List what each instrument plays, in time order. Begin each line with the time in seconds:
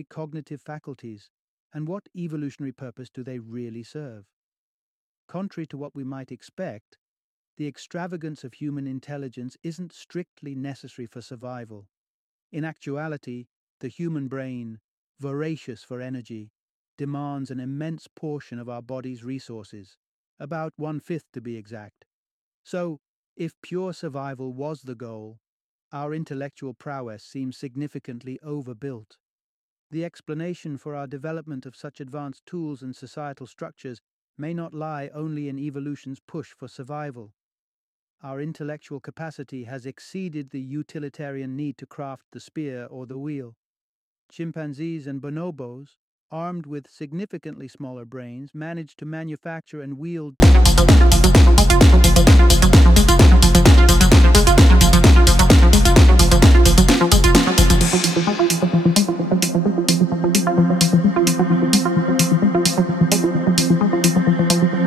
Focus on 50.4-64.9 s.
50.42 synth arpeggio sound F3, kick, snare, closed hi-hat, tambourine
50.55 synth arpeggio sound F#3
50.65 808-style bass F1, synth arpeggio sound F3, open hi-hat, tambourine
50.78 808-style bass F1, synth arpeggio sound F3, closed hi-hat, tambourine
50.88 synth arpeggio sound G#3, kick, snare, closed hi-hat, tambourine
51.01 synth arpeggio sound F4
51.12 808-style bass F1, synth arpeggio sound F3, open hi-hat, tambourine
51.24 808-style bass F1, synth arpeggio sound F#3, closed hi-hat, tambourine
51.35 synth arpeggio sound F3, kick, snare, closed hi-hat, tambourine
51.47 synth arpeggio sound F3
51.58 808-style bass F1, synth arpeggio sound G#3, open hi-hat, tambourine
51.70 808-style bass F1, synth arpeggio sound F4, closed hi-hat, tambourine
51.81 synth arpeggio sound F3, kick, snare, closed hi-hat, tambourine
51.93 synth arpeggio sound F#3
52.04 808-style bass F1, synth arpeggio sound F3, open hi-hat, tambourine
52.16 808-style bass F1, synth arpeggio sound F3, closed hi-hat, tambourine
52.27 synth arpeggio sound G#3, kick, snare, closed hi-hat, tambourine
52.39 synth arpeggio sound F4
52.50 808-style bass F1, synth arpeggio sound F3, open hi-hat, tambourine
52.62 808-style bass F1, synth arpeggio sound F#3, closed hi-hat, tambourine
52.73 synth arpeggio sound F3, kick, snare, closed hi-hat, tambourine
52.85 synth arpeggio sound F3
52.96 808-style bass F1, synth arpeggio sound G#3, open hi-hat, tambourine
53.08 808-style bass F1, synth arpeggio sound F4, closed hi-hat, tambourine
53.19 synth arpeggio sound F3, kick, snare, closed hi-hat, tambourine
53.31 synth arpeggio sound F#3
53.42 808-style bass F1, synth arpeggio sound F3, open hi-hat, tambourine
53.55 808-style bass F1, synth arpeggio sound F3, closed hi-hat, tambourine
53.65 synth arpeggio sound G#3, kick, snare, closed hi-hat, tambourine
53.78 synth arpeggio sound F4
53.89 808-style bass F1, synth arpeggio sound F3, open hi-hat, tambourine
54.01 808-style bass F1, synth arpeggio sound F#3, closed hi-hat, tambourine
54.12 synth arpeggio sound F3, kick, snare, closed hi-hat
54.24 synth arpeggio sound F3
54.35 808-style bass F1, synth arpeggio sound G#3, open hi-hat, tambourine
54.47 808-style bass F1, synth arpeggio sound F4, closed hi-hat, tambourine
54.58 synth arpeggio sound F3, kick, snare, closed hi-hat, tambourine
54.70 synth arpeggio sound F#3
54.81 808-style bass F1, synth arpeggio sound F3, open hi-hat, tambourine
54.93 808-style bass F1, synth arpeggio sound F3, closed hi-hat, tambourine
55.04 synth arpeggio sound G#3, kick, snare, closed hi-hat, tambourine
55.16 synth arpeggio sound F4
55.27 808-style bass F1, synth arpeggio sound F3, open hi-hat, tambourine
55.39 808-style bass F1, synth arpeggio sound F#3, closed hi-hat, tambourine
55.50 synth arpeggio sound F3, kick, snare, closed hi-hat, tambourine
55.62 synth arpeggio sound F3
55.73 808-style bass F1, synth arpeggio sound G#3, open hi-hat, tambourine
55.85 808-style bass F1, synth arpeggio sound F4, closed hi-hat, tambourine
55.96 synth arpeggio sound F3, kick, snare, closed hi-hat, tambourine
56.08 synth arpeggio sound F#3
56.19 808-style bass F1, synth arpeggio sound F3, open hi-hat, tambourine
56.31 808-style bass F1, synth arpeggio sound F3, closed hi-hat, tambourine
56.42 synth arpeggio sound G#3, kick, snare, closed hi-hat, tambourine
56.55 synth arpeggio sound F4
56.65 808-style bass F1, synth arpeggio sound F3, open hi-hat, tambourine
56.78 808-style bass F1, synth arpeggio sound F#3, closed hi-hat, tambourine
56.89 synth arpeggio sound F3, snare, closed hi-hat, tambourine
57.01 synth arpeggio sound F3
57.12 808-style bass F1, synth arpeggio sound G#3, open hi-hat, tambourine
57.24 808-style bass F1, synth arpeggio sound F4, closed hi-hat, tambourine
57.35 synth arpeggio sound F3, snare, closed hi-hat, tambourine
57.47 synth arpeggio sound F#3
57.58 808-style bass F1, synth arpeggio sound F3, open hi-hat, tambourine
57.70 808-style bass F1, synth arpeggio sound F3, closed hi-hat, tambourine
57.81 synth drone F3 C4, synth arpeggio sound F3, crash
57.93 synth arpeggio sound F#3
58.04 synth arpeggio sound F3, open hi-hat
58.16 synth arpeggio sound F3
58.27 synth arpeggio sound G#3
58.39 synth arpeggio sound F4
58.50 synth arpeggio sound F3, open hi-hat
58.62 synth arpeggio sound F#3
58.73 synth arpeggio sound F3
58.85 synth arpeggio sound F3
58.96 synth arpeggio sound G#3, open hi-hat
59.08 synth arpeggio sound F4
59.19 synth arpeggio sound F3
59.31 synth arpeggio sound F#3
59.42 synth arpeggio sound F3, open hi-hat
59.55 synth arpeggio sound F3
59.65 synth arpeggio sound G#3
59.78 synth arpeggio sound F4
59.88 synth arpeggio sound F3, open hi-hat
60.01 synth arpeggio sound F#3
60.12 synth arpeggio sound F3
60.24 synth arpeggio sound F3
60.35 synth arpeggio sound G#3, open hi-hat
60.47 synth arpeggio sound F4
60.58 synth arpeggio sound F3
60.70 synth arpeggio sound F#3
60.81 synth arpeggio sound F3, open hi-hat
60.93 synth arpeggio sound F3
61.04 synth arpeggio sound G#3
61.16 synth arpeggio sound F4
61.27 synth arpeggio sound F3, open hi-hat
61.39 synth arpeggio sound F#3
61.50 synth arpeggio sound F3
61.62 synth arpeggio sound F3
61.73 synth arpeggio sound G#3, open hi-hat
61.85 synth arpeggio sound F4
61.96 synth arpeggio sound F3
62.08 synth arpeggio sound F#3
62.19 synth arpeggio sound F3, open hi-hat
62.31 synth arpeggio sound F3
62.42 synth arpeggio sound G#3
62.55 synth arpeggio sound F4
62.65 synth arpeggio sound F3, open hi-hat
62.78 synth arpeggio sound F#3
62.88 synth arpeggio sound F3
63.01 synth arpeggio sound F3
63.12 synth arpeggio sound G#3, open hi-hat
63.24 synth arpeggio sound F4
63.35 synth arpeggio sound F3
63.47 synth arpeggio sound F#3
63.58 synth arpeggio sound F3, open hi-hat
63.70 synth arpeggio sound F3
63.81 synth arpeggio sound G#3
63.93 synth arpeggio sound F4
64.04 synth arpeggio sound F3, open hi-hat
64.16 synth arpeggio sound F#3
64.27 synth arpeggio sound F3
64.39 synth arpeggio sound F3
64.50 synth arpeggio sound F3, open hi-hat
64.62 synth arpeggio sound F#3
64.73 synth arpeggio sound F#3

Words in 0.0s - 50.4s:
cognitive faculties, and what evolutionary purpose do they really serve? Contrary to what we might expect, the extravagance of human intelligence isn't strictly necessary for survival. In actuality, the human brain, voracious for energy, demands an immense portion of our body's resources, about one fifth to be exact. So, if pure survival was the goal, our intellectual prowess seems significantly overbuilt. The explanation for our development of such advanced tools and societal structures may not lie only in evolution's push for survival. Our intellectual capacity has exceeded the utilitarian need to craft the spear or the wheel. Chimpanzees and bonobos, armed with significantly smaller brains, manage to manufacture and wield